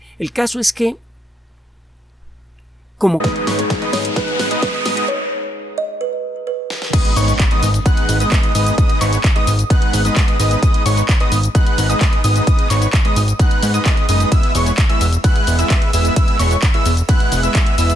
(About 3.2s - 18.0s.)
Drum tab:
CC |----------------|----------------|x---------------|----------------|
RD |----------------|----------------|----------------|----------------|
HH |xxoxxxoxxxoxxxox|----------------|xxoxxxoxxxoxxxox|xxoxxxoxxxoxxxox|
SH |----------------|----------------|x-xxx-xxx-xxx-xx|x-xxx-xxx-xxx-xx|
CP |----------------|----------------|----x-------x---|--x-x-------x---|
SD |o-o-o-o-o-o-o-o-|--------------oo|----------------|----------------|
BD |o---o---o---o---|----------------|o---o---o---o---|o---o---o---o---|

CC |----------------|----------------|----------------|----------------|
RD |----------------|----------------|x---x---x---x---|x---x---x---x---|
HH |xxoxxxoxxxoxxxox|xxoxxxoxxxoxxxox|xxoxxxoxxxoxxxox|xxoxxxoxxxoxxxox|
SH |x-xxx-xxx-xxx-xx|x-xxx-xxx-xxx-xx|x-xxx-xxx-xxx-xx|x-xxx-xxx-xxx-xx|
CP |----x-------x---|--x-x-------x---|----x-------x---|--x-x-------x---|
SD |----------------|----------------|----------------|----------------|
BD |o---o---o---o---|o---o---o---o---|o---o---o---o---|o---o---o---o---|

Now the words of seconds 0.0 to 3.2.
El caso es que, como